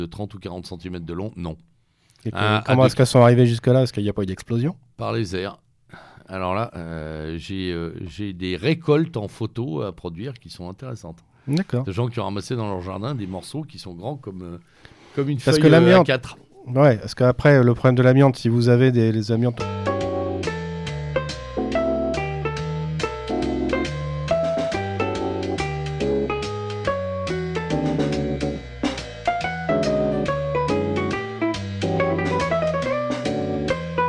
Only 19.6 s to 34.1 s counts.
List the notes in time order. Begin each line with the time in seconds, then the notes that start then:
19.60 G2 A4
19.86 B3 C#4 E4 F#4 G4 C#5, ride
20.01 F#2, kick, ride
20.43 E2, kick, hi-hat pedal, ride
20.47 A4
20.86 D2, kick, ride
21.16 C5
21.29 B1, kick, hi-hat pedal, ride
21.57 A3 B3 C4 E4 F#4
21.72 C2 E5, kick, ride
22.14 D2 G4, kick, hi-hat pedal, ride
22.45 A4
22.56 D#2, kick, ride
23.00 B1 A4, kick, hi-hat pedal, ride
23.28 A3 C4 D#4 F4 F#4, ride
23.42 C2, kick, ride
23.69 C5, ride
23.85 D2, kick, hi-hat pedal, ride
24.28 E2 E5, kick, ride
24.43 snare
24.57 E2, snare
24.71 G2 G4, kick, hi-hat pedal, ride
24.99 B3 C#4 E4 F#4 G4 A4, ride
25.15 F#2, kick, ride
25.43 ride
25.58 D2 G4, kick, hi-hat pedal, ride
25.86 ride
26.00 C#2 G#3 B3 C#4 E4 G#4, kick, ride
26.30 G#4
26.42 G#2, kick, hi-hat pedal, ride
26.70 ride
26.85 F#2 C#5, kick, ride
27.27 E2 F#4, kick, hi-hat pedal, ride
27.55 A4, ride
27.70 D2 D#3 A#3 C4 D4 G4, kick, ride
27.84 snare
27.98 D3 A3 B3 C#4 F#4, snare
28.12 C#2, kick, hi-hat pedal, ride
28.41 D3 A3 B3 C#4 F#4, ride
28.56 B1, kick
28.83 snare
28.98 A1, kick, hi-hat pedal, ride
29.25 F5, ride
29.41 E2 F#5, kick, ride
29.69 D3 G#3 B3 C#4 F#4 E5
29.83 B1 D#5, kick, hi-hat pedal, ride
30.12 D5
30.26 D2 C#5, kick, ride
30.55 B4
30.68 F#2 D3 G#3 B3 C#4 E4 G#4, kick, hi-hat pedal, ride
30.96 F#4, ride
31.11 A2 G4, kick, ride
31.42 E4
31.54 G2, kick, hi-hat pedal, ride
31.81 E3 B3 C#4 F#4 G4, ride
31.97 F#2 C#5, kick
32.10 E4
32.18 G4
32.25 snare
32.31 B4
32.39 E2 C#5, kick, hi-hat pedal, ride
32.51 E5
32.62 D#5
32.67 ride
32.74 C#5
32.82 B2 D5, kick, ride
33.10 snare
33.25 A2 D3 A3 B3 C#4 F#4, kick, hi-hat pedal, ride
33.40 F#2
33.54 D2
33.68 E2 C5, kick, ride
33.98 B4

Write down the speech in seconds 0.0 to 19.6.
30 ou 40 cm de long, non. comment est-ce qu'elles sont arrivées jusque-là? Est-ce qu'il n'y a pas eu d'explosion? Par les airs. Alors là, euh, euh, j'ai des récoltes en photo à produire qui sont intéressantes. D'accord. De gens qui ont ramassé dans leur jardin des morceaux qui sont grands comme, euh, comme une Parce feuille que A4. Ouais, parce qu'après, le problème de l'amiante, si vous avez des amiantes